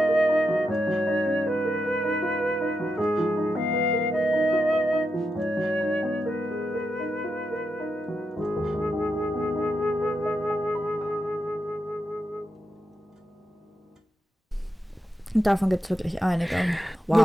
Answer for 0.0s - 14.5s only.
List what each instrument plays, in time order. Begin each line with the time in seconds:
Already playing: grand piano G#2 F#3 B3 D#4 F4 G#4 A#4, flute D#5
0.09 grand piano A#4
0.29 grand piano D#4
0.48 grand piano F#3
0.68 grand piano G#2, flute C#5
0.87 grand piano F#3
1.07 grand piano D#4
1.26 grand piano C#4
1.46 grand piano B4, flute B4
1.65 grand piano A#4
1.84 grand piano B4
2.03 grand piano D#4
2.22 grand piano F4
2.40 grand piano B4
2.61 grand piano D#4
2.80 grand piano F#3
2.97 grand piano G#2, flute G#4
3.18 grand piano F3
3.37 grand piano D#4
3.55 grand piano B3, flute F5
3.73 grand piano B4
3.93 grand piano A#4
4.12 grand piano B4, flute D#5
4.33 grand piano D#4
4.53 grand piano F4
4.72 grand piano B4
4.93 grand piano D#4
5.14 grand piano F3
5.35 grand piano G#2, flute C#5
5.57 grand piano F#3
5.81 grand piano D#4
6.03 grand piano B3
6.26 grand piano A#4, flute B4
6.51 grand piano G#4
6.74 grand piano A#4
7.00 grand piano D#4
7.24 grand piano F4
7.51 grand piano A#4
7.80 grand piano D#4
8.08 grand piano F#3
8.36 grand piano G#1, flute G#4
8.56 grand piano D#2
8.74 grand piano G#2
8.93 grand piano D#3
9.13 grand piano G#3
9.34 grand piano B3
9.56 grand piano D#4
9.79 grand piano G#4
10.01 grand piano B4
10.25 grand piano D#5
10.50 grand piano G#5
10.75 grand piano B5
11.01 grand piano D#6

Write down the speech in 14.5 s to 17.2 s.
Und davon gibt es wirklich einige. Wow.